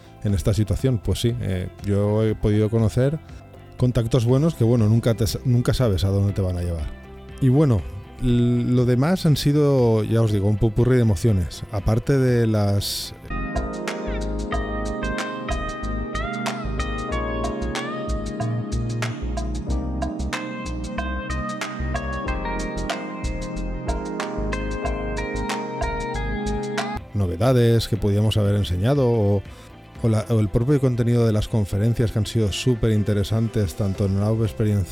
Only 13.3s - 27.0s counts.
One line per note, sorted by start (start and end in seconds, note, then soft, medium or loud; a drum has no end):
13.30 13.45 F1 medium
13.30 14.18 D#3 medium
13.30 13.51 F3 medium
13.30 13.51 G#3 medium
13.30 17.06 G#3 medium
13.30 13.52 C4 medium
13.30 14.18 C4 medium
13.30 13.53 D#4 medium
13.30 14.18 F4 medium
13.30 13.53 G4 medium
13.30 14.16 D#5 medium
13.55 13.67 F1 medium
13.55 13.84 F3 medium
13.55 13.84 G#3 medium
13.55 13.85 C4 medium
13.55 13.85 D#4 medium
13.55 13.85 A#4 medium
13.55 kick loud
13.55 low woodblock medium
13.55 shaker medium
13.73 shaker soft
13.87 14.48 G#3 medium
13.87 14.49 A#3 medium
13.87 14.49 C4 medium
13.87 14.49 D#4 medium
13.87 14.50 G4 medium
13.87 clap medium
13.87 shaker soft
14.07 14.45 G#1 loud
14.21 17.08 C3 medium
14.21 17.09 A#3 medium
14.21 17.08 G4 medium
14.21 shaker medium
14.39 shaker medium
14.50 14.92 G#1 loud
14.50 16.74 G#3 medium
14.50 16.74 A#3 medium
14.50 16.75 C4 medium
14.50 16.75 D#4 medium
14.50 15.04 D#5 medium
14.50 kick loud
14.50 low woodblock medium
14.50 shaker soft
14.55 16.76 G4 medium
14.86 shaker medium
15.03 15.12 G#1 medium
15.03 15.51 C5 medium
15.03 shaker medium
15.19 clap medium
15.19 shaker medium
15.49 15.71 D#1 medium
15.49 16.15 D#5 loud
15.49 kick loud
15.49 low woodblock medium
15.49 shaker medium
15.69 shaker medium
15.82 16.03 G#1 loud
15.82 shaker soft
16.14 16.25 G#1 medium
16.14 16.65 F5 loud
16.14 shaker medium
16.33 shaker medium
16.47 clap loud
16.47 low woodblock medium
16.47 shaker soft
16.64 17.02 G#1 loud
16.64 16.79 D#5 loud
16.77 17.07 G#3 medium
16.77 17.07 A#3 medium
16.77 17.08 C4 medium
16.77 17.08 D#4 medium
16.77 17.08 G4 medium
16.77 17.12 D#5 medium
16.77 kick loud
16.77 shaker medium
16.98 shaker medium
17.09 17.50 A#1 medium
17.09 19.67 C#3 medium
17.09 19.66 F3 medium
17.09 18.68 G#3 medium
17.09 19.67 G#3 medium
17.09 18.68 A#3 medium
17.09 18.69 C#4 medium
17.09 19.67 D#4 medium
17.09 17.77 C#5 medium
17.09 kick loud
17.09 shaker soft
17.13 18.70 D#4 medium
17.13 18.70 F4 loud
17.44 low woodblock medium
17.44 shaker medium
17.61 17.70 A#1 medium
17.61 shaker medium
17.76 19.34 D#5 medium
17.76 clap medium
17.76 shaker medium
18.08 18.29 G#1 medium
18.08 kick loud
18.08 shaker medium
18.26 shaker medium
18.40 18.61 A#2 medium
18.40 low woodblock medium
18.40 shaker soft
18.72 19.11 A#2 medium
18.72 kick loud
18.72 shaker medium
18.90 shaker medium
19.03 clap medium
19.03 shaker soft
19.22 19.60 A#1 loud
19.37 low woodblock medium
19.37 shaker medium
19.55 shaker medium
19.66 20.08 C2 loud
19.66 22.25 C3 medium
19.66 21.90 G3 medium
19.66 22.25 G3 medium
19.66 21.91 A#3 medium
19.66 22.25 A#3 medium
19.66 21.91 C4 medium
19.66 24.49 D#4 medium
19.66 21.92 D#4 medium
19.66 kick loud
19.66 shaker soft
19.72 21.93 G4 medium
20.02 low woodblock medium
20.02 shaker medium
20.19 20.28 C2 medium
20.19 shaker medium
20.34 20.97 C5 medium
20.34 clap medium
20.34 shaker soft
20.65 20.87 A#1 medium
20.65 kick loud
20.65 shaker medium
20.84 shaker medium
20.98 21.19 C2 medium
20.98 21.29 C5 medium
20.98 low woodblock medium
20.98 shaker medium
21.29 21.41 C2 medium
21.29 21.95 D#5 loud
21.29 shaker medium
21.49 shaker medium
21.62 clap medium
21.62 shaker soft
21.79 22.18 C2 loud
21.93 22.23 G3 medium
21.93 22.23 A#3 medium
21.93 22.23 C4 medium
21.93 22.23 D#4 medium
21.93 22.24 G4 medium
21.93 22.28 C#5 medium
21.93 kick medium
21.93 low woodblock medium
21.93 shaker medium
22.13 shaker medium
22.24 22.66 F1 loud
22.24 26.97 C3 medium
22.24 23.83 F3 medium
22.24 24.50 F3 medium
22.24 23.84 G#3 medium
22.24 26.97 G#3 medium
22.24 23.85 C4 medium
22.24 23.85 D#4 medium
22.24 22.33 C5 medium
22.24 kick loud
22.24 shaker medium
22.29 23.86 G4 medium
22.45 22.92 A#4 medium
22.59 shaker medium
22.76 22.85 F1 medium
22.76 shaker medium
22.90 24.17 C5 medium
22.90 clap medium
22.90 low woodblock medium
22.90 shaker soft
23.23 23.45 D#1 medium
23.23 kick loud
23.23 shaker medium
23.42 shaker medium
23.56 23.77 F1 loud
23.56 shaker soft
23.86 23.99 F1 medium
23.86 24.16 F3 medium
23.86 24.17 G#3 medium
23.86 24.17 C4 medium
23.86 24.17 D#4 medium
23.86 24.17 A#4 loud
23.86 kick loud
23.86 low woodblock medium
23.86 shaker medium
24.05 shaker medium
24.19 24.81 G#3 medium
24.19 24.81 A#3 medium
24.19 24.81 C4 medium
24.19 24.82 D#4 medium
24.19 24.82 G4 medium
24.19 clap medium
24.19 shaker soft
24.38 24.76 G#1 loud
24.53 26.97 A#3 medium
24.53 25.19 C5 loud
24.53 26.97 G5 medium
24.53 shaker medium
24.71 shaker soft
24.82 25.24 G#1 loud
24.82 26.97 G#3 medium
24.82 26.97 A#3 medium
24.82 26.97 C4 medium
24.82 26.97 D#4 medium
24.82 kick loud
24.82 low woodblock medium
24.82 shaker soft
24.88 26.97 G5 medium
25.17 25.82 A#4 loud
25.17 shaker medium
25.34 25.44 G#1 medium
25.34 shaker medium
25.50 clap loud
25.50 shaker soft
25.81 26.03 D#1 loud
25.81 26.15 A#4 loud
25.81 kick medium
25.81 low woodblock medium
25.81 shaker medium
26.00 shaker medium
26.14 26.35 G#1 loud
26.14 26.78 G#4 medium
26.14 shaker soft
26.46 26.57 G#1 medium
26.46 shaker medium
26.63 shaker medium
26.78 26.97 G#4 medium
26.78 clap medium
26.78 low woodblock medium
26.78 shaker soft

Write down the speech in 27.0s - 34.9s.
novedades que podíamos haber enseñado o, el propio contenido de las conferencias que han sido súper interesantes tanto en la Experience